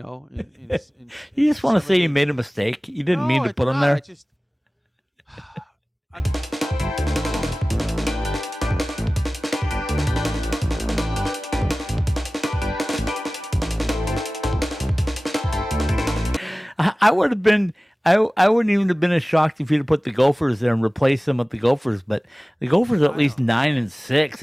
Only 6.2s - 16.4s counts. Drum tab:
HH |x---x---x---x---x---x-x-x-x-x---|x---x---x---x---x-x-x---x---x---|x---x---x---x---x---x---x---x-x-|x---x---x---x---x-x-x---x---x---|
SD |--o---o-o---------o-o-o-o-o-----|--o---o-o-----o-----o---o-o-----|--o---o-o---------o---o-o-o---o-|--o---o-o-----o-----o---o-o-----|
BD |o---------o-------------------o-|o---------------------o-------o-|o---------o---------o-----------|o---------------------o-------o-|

HH |x---x---x---x---x-xxx---x---x-x-|x---x---x---x---x-x-x---x---x---|x---x---x---x---x---x---x---x---|
SD |--o---o-o-------o-oo--o---o-----|--o---o-o-----o-----o---o-o-----|--o---o-o---------o---o-o-o-----|
BD |o---------o---------------------|o---------------------o-------o-|o---------o---------o-----------|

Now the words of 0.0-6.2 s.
know, in, in, in, You just want to say you made a mistake. You didn't mean to put them not, there. I just, I